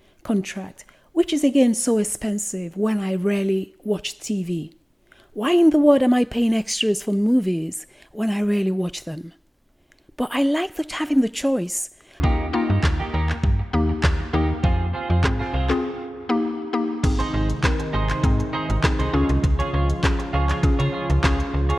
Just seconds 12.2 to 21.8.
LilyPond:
<<
  \new Staff \with { instrumentName = "Clean electric guitar" } { \time 4/4 \key aes \major \tempo 4 = 100 <bes ees' g'>16 r16 <bes ees' g'>16 <bes ees' g'>16 r16 <bes ees' g'>16 <bes ees' g'>16 r4. r16 <bes ees' g'>16 r16 | <c' f' aes'>16 r16 <c' f' aes'>16 <c' f' aes'>16 r16 <c' f' aes'>16 <c' f' aes'>16 r2 r16 | r16 <ees' aes' c''>16 <ees' aes' c''>16 r8. <ees' aes' c''>16 <ees' aes' c''>16 r8 <ees' aes' c''>16 r8 <ees' aes' c''>16 <f' aes' des''>16 r16 | r16 <f' aes' des''>16 <f' aes' des''>16 r8. <f' aes' des''>16 <f' aes' des''>16 r16 <f' aes' des''>16 <f' aes' des''>16 r16 <f' aes' des''>16 r8 <f' aes' des''>16 | }
  \new Staff \with { instrumentName = "Synth pluck" } { \time 4/4 \key aes \major <bes ees' g'>16 r16 <bes ees' f'>4~ <bes ees' f'>16 r8. <bes ees' g'>8. r16 <bes ees' g'>8 | r4 <c' f' aes'>8 r16 <c' f' aes'>16 r8. <bes ees' g'>8 r16 <bes ees' g'>16 r16 | <c' ees' aes'>8. r16 <c' ees' bes'>8. r16 <c' ees' aes'>8. r16 <c' ees' aes'>8 <des' f' aes'>8~ | <des' f' aes'>8. r16 <des' f' aes'>8. r16 <des' f' aes'>8. r16 <des' f' aes'>8. r16 | }
  \new Staff \with { instrumentName = "Analog synth pad" } { \clef bass \time 4/4 \key aes \major << { r1 | r1 | <c ees ees'>2.~ <c ees ees'>8 <des f f'>8~ | <des f f'>1 | } \\ { r1 | r1 | aes1~ | aes1 | } >> }
  \new Staff \with { instrumentName = "FM bass" } { \clef bass \time 4/4 \key aes \major ees,8. g,16 ees,8 ees,8 g,8 ees,8 ees,8 ees,8 | f,8. f,16 aes,8 c,8 r2 | aes,,8 aes,,8 r8 aes,,8 aes,8 r16 aes,,16 r16 c,16 des,16 c,16 | des,8 des,8 r8 des,8 des16 des16 r16 des,16 des,8 des,8 | }
  \new DrumStaff \with { instrumentName = "Drums" } \drummode { \time 4/4 bd4 <hc bd sn>8. hc16 bd4 <hc bd sn>4 | bd4 <hc bd sn>8. hc16 r4 r4 | <cymc hh bd>16 hh8 hh16 <hc hh bd sn>16 hh8 <hc hh>16 <hh bd>16 hh8 hh16 <hc hh bd sn>16 hh8 hh16 | <hh bd>16 hh8 hh16 <hc hh bd sn>16 hh8 <hc hh>16 <hh bd>16 hh8 hh16 <hc hh bd sn>16 hh8 hh16 | }
>>